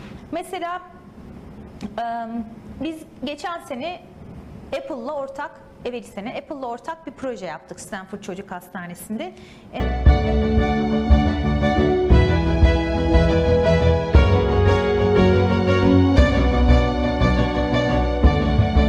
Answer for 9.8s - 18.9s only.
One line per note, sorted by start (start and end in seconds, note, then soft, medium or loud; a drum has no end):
9.80 10.06 F#5 soft
10.06 10.14 D2 medium
10.06 11.08 A3 medium
10.06 10.21 D5 medium
10.06 12.07 F#5 medium
10.06 10.24 F#5 medium
10.06 taiko medium
10.22 10.31 D2 soft
10.22 10.30 D5 soft
10.22 10.32 E5 soft
10.40 10.47 D2 soft
10.40 10.48 D2 soft
10.40 10.48 D5 soft
10.40 10.49 F#5 soft
10.57 10.64 D2 medium
10.57 10.74 D5 medium
10.57 10.75 F#5 medium
10.57 taiko medium
10.75 10.87 D3 medium
10.75 10.87 F#3 medium
10.91 10.98 D2 soft
10.91 10.99 D5 medium
10.91 11.01 F#5 soft
11.08 11.16 D2 medium
11.08 11.17 D2 medium
11.08 11.76 D4 medium
11.08 11.26 D5 medium
11.08 11.26 F#5 medium
11.08 taiko medium
11.26 11.33 D2 soft
11.26 11.34 D5 soft
11.26 11.34 E5 soft
11.43 11.50 D2 soft
11.43 11.51 D5 medium
11.43 11.51 F#5 soft
11.60 11.67 D2 medium
11.60 11.76 D5 medium
11.60 11.77 F#5 medium
11.76 11.84 D2 medium
11.76 11.89 D3 medium
11.76 11.89 F#3 medium
11.76 12.10 F#4 medium
11.76 11.84 D5 soft
11.76 11.85 E5 medium
12.09 12.18 E1 medium
12.09 12.17 E2 medium
12.09 14.10 E3 medium
12.09 14.10 G#3 medium
12.09 13.11 E4 medium
12.09 12.27 B4 medium
12.09 12.27 E5 medium
12.09 14.11 G#5 medium
12.09 taiko medium
12.27 12.34 E2 medium
12.27 12.35 B4 soft
12.27 12.35 D5 soft
12.45 12.52 E1 medium
12.45 12.52 E2 medium
12.45 12.53 B4 soft
12.45 12.52 E5 medium
12.61 12.69 E2 medium
12.61 12.78 B4 medium
12.61 12.79 E5 medium
12.61 taiko medium
12.96 13.03 E2 medium
12.96 13.04 B4 medium
12.96 13.03 E5 soft
13.10 13.20 E1 medium
13.10 13.20 E2 medium
13.10 14.11 B4 medium
13.10 13.29 B4 medium
13.10 13.29 E5 medium
13.10 taiko medium
13.30 13.37 E2 medium
13.30 13.37 B4 soft
13.30 13.37 D5 medium
13.47 13.54 E1 medium
13.47 13.54 E2 medium
13.47 13.54 B4 medium
13.47 13.54 E5 medium
13.63 13.71 E2 medium
13.63 13.79 B4 medium
13.63 13.79 E5 medium
13.81 13.88 E1 medium
13.81 13.87 E2 medium
13.81 13.88 B4 medium
13.81 13.88 D5 medium
14.14 14.21 F#1 medium
14.14 14.21 F#2 medium
14.14 18.20 F#3 medium
14.14 16.17 A#3 medium
14.14 15.13 G#4 loud
14.14 14.30 A#4 medium
14.14 14.31 C#5 medium
14.14 18.19 F#5 medium
14.14 taiko medium
14.31 14.39 F#2 medium
14.31 14.38 A#4 medium
14.31 14.40 B4 medium
14.48 14.55 F#1 medium
14.48 14.56 F#2 medium
14.48 14.55 A#4 medium
14.48 14.57 C#5 medium
14.64 14.72 F#2 medium
14.64 14.80 A#4 medium
14.64 14.81 C#5 medium
14.64 taiko medium
14.98 15.06 F#2 medium
14.98 15.05 A#4 medium
14.98 15.06 C#5 medium
15.14 15.23 F#1 medium
15.14 15.23 F#2 medium
15.14 15.82 F#4 medium
15.14 15.31 A#4 medium
15.14 15.31 C#5 medium
15.14 taiko medium
15.33 15.40 F#2 medium
15.33 15.40 A#4 medium
15.33 15.39 B4 medium
15.49 15.56 F#1 medium
15.49 15.57 F#2 medium
15.49 15.56 A#4 medium
15.49 15.56 C#5 medium
15.66 15.73 F#2 medium
15.66 15.81 A#4 medium
15.66 15.83 C#5 medium
15.82 15.90 F#1 medium
15.82 15.91 F#2 medium
15.82 16.16 C#4 medium
15.82 15.89 A#4 medium
15.82 15.89 B4 medium
16.15 16.25 B1 medium
16.15 16.25 B2 medium
16.15 17.01 B3 loud
16.15 16.32 D5 medium
16.15 taiko medium
16.19 18.88 D4 medium
16.33 16.42 B2 medium
16.33 16.40 C#5 medium
16.33 16.40 D5 medium
16.52 16.59 B1 medium
16.52 16.59 B2 medium
16.52 16.58 D5 soft
16.52 16.58 D5 medium
16.68 16.76 B2 medium
16.68 16.84 D5 medium
16.68 taiko medium
17.03 17.10 B2 medium
17.03 17.10 D5 medium
17.18 17.27 B1 medium
17.18 17.27 B2 medium
17.18 18.21 B3 medium
17.18 17.36 D5 medium
17.18 taiko medium
17.37 17.45 B2 medium
17.37 17.44 C#5 medium
17.37 17.44 D5 soft
17.54 17.63 B1 medium
17.54 17.62 B2 medium
17.54 17.61 D5 medium
17.54 17.62 D5 medium
17.72 17.79 B2 medium
17.72 17.88 D5 medium
17.89 17.97 B1 medium
17.89 17.96 B2 medium
17.89 17.96 C#5 medium
17.89 17.97 D5 soft
18.23 18.32 D2 medium
18.23 18.30 D3 medium
18.23 18.88 F#3 medium
18.23 18.88 A3 medium
18.23 18.40 D5 medium
18.23 18.88 F#5 medium
18.23 taiko medium
18.41 18.48 D3 soft
18.41 18.48 C#5 soft
18.41 18.50 D5 soft
18.58 18.66 D2 soft
18.58 18.65 D3 soft
18.58 18.66 D5 soft
18.58 18.67 D5 soft
18.58 taiko low-mid soft
18.76 18.83 D3 medium
18.76 18.88 D5 medium
18.76 taiko medium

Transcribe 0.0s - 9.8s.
Mesela biz geçen sene Apple'la ortak evvel sene Apple'la ortak bir proje yaptık Stanford Çocuk Hastanesi'nde.